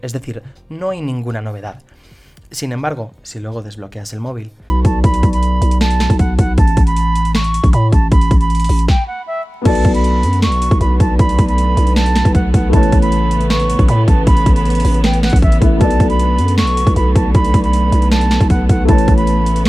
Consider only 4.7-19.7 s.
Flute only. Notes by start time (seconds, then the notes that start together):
Already playing: B5
4.84 A5
5.04 B5
5.33 B5
5.81 A5
6.19 F#5
6.38 F#5
6.58 A5
6.87 B5
7.35 C#6
7.73 B5
7.93 A5
8.11 B5
8.40 B5
8.89 G5
9.07 F#5
9.27 E5
9.65 A5
9.95 B5
10.42 C#6
10.81 B5
11.00 A5
11.19 B5
11.48 B5
11.96 A5
12.34 F#5
12.54 F#5
12.73 A5
13.02 B5
13.50 C#6
13.88 B5
14.08 A5
14.26 B5
14.56 B5
15.04 G5
15.23 F#5
15.43 E5
15.81 A5
16.10 B5
16.58 C#6
16.96 B5
17.15 A5
17.34 B5
17.64 B5
18.11 A5
18.50 F#5
18.69 F#5
18.88 A5
19.17 B5
19.66 C#6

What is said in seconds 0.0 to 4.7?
Es decir, no hay ninguna novedad. Sin embargo, si luego desbloqueas el móvil